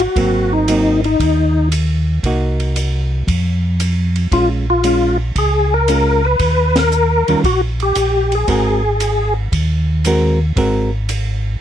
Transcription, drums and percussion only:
0.16 kick soft
0.16 ride medium
0.68 hi-hat pedal medium
0.68 ride medium
1.04 ride soft
1.20 kick soft
1.20 ride medium
1.72 hi-hat pedal soft
1.72 ride medium
2.23 kick soft
2.23 ride medium
2.60 ride soft
2.76 hi-hat pedal soft
2.76 ride medium
3.28 kick soft
3.28 ride medium
3.80 hi-hat pedal medium
3.80 ride medium
4.16 ride soft
4.32 kick soft
4.32 ride medium
4.84 hi-hat pedal medium
4.84 ride medium
5.36 kick soft
5.36 ride medium
5.88 hi-hat pedal medium
5.88 ride medium
6.39 kick soft
6.39 ride medium
6.76 snare medium
6.76 ride medium
6.92 hi-hat pedal medium
7.28 ride soft
7.44 kick soft
7.44 ride medium
7.80 ride soft
7.95 hi-hat pedal medium
7.95 ride medium
8.32 ride soft
8.48 kick soft
8.48 ride medium
9.00 hi-hat pedal medium
9.00 ride medium
9.52 kick soft
9.52 ride medium
10.05 hi-hat pedal medium
10.05 ride medium
10.57 kick soft
10.57 ride medium
11.09 hi-hat pedal medium
11.09 ride medium

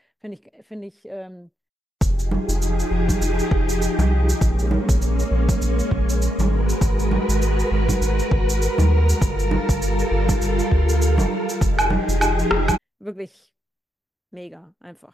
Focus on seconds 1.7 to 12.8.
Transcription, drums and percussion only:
2.01 kick loud
2.01 cabasa soft
2.19 cabasa soft
2.31 high conga medium
2.49 cabasa medium
2.62 cabasa soft
2.79 cabasa soft
3.09 kick soft
3.09 high conga medium
3.09 cabasa medium
3.22 cabasa soft
3.39 cabasa soft
3.51 kick loud
3.69 cabasa medium
3.82 cabasa soft
3.99 high conga medium
3.99 cabasa soft
4.29 cabasa medium
4.41 kick loud
4.41 cabasa medium
4.59 cabasa soft
4.71 high conga medium
4.89 kick loud
4.89 cabasa medium
5.02 cabasa medium
5.19 cabasa soft
5.49 kick medium
5.49 high conga medium
5.49 cabasa medium
5.62 cabasa medium
5.79 cabasa soft
5.91 kick medium
6.09 cabasa medium
6.22 cabasa medium
6.39 high conga medium
6.39 cabasa soft
6.69 cabasa medium
6.81 kick loud
6.81 cabasa medium
6.99 cabasa soft
7.11 high conga medium
7.29 cabasa medium
7.42 cabasa medium
7.59 cabasa soft
7.89 kick soft
7.89 high conga medium
7.89 cabasa medium
8.02 cabasa medium
8.19 cabasa soft
8.31 kick loud
8.49 cabasa medium
8.62 cabasa medium
8.78 high conga medium
8.78 cabasa soft
9.09 cabasa medium
9.21 kick loud
9.21 cabasa soft
9.39 cabasa soft
9.51 high conga medium
9.69 kick loud
9.69 cabasa medium
9.82 cabasa medium
9.99 cabasa soft
10.28 kick medium
10.28 high conga medium
10.28 cabasa medium
10.42 cabasa medium
10.59 cabasa soft
10.71 kick medium
10.89 cabasa medium
11.02 cabasa medium
11.18 high conga medium
11.18 cabasa soft
11.49 cabasa medium
11.61 kick loud
11.61 cabasa soft
11.79 cabasa soft
11.79 low woodblock medium
11.90 high conga medium
12.09 cabasa medium
12.21 cabasa soft
12.21 low woodblock medium
12.39 cabasa soft
12.51 cross-stick medium
12.68 kick soft
12.68 high conga medium
12.68 cabasa medium
12.68 low woodblock medium

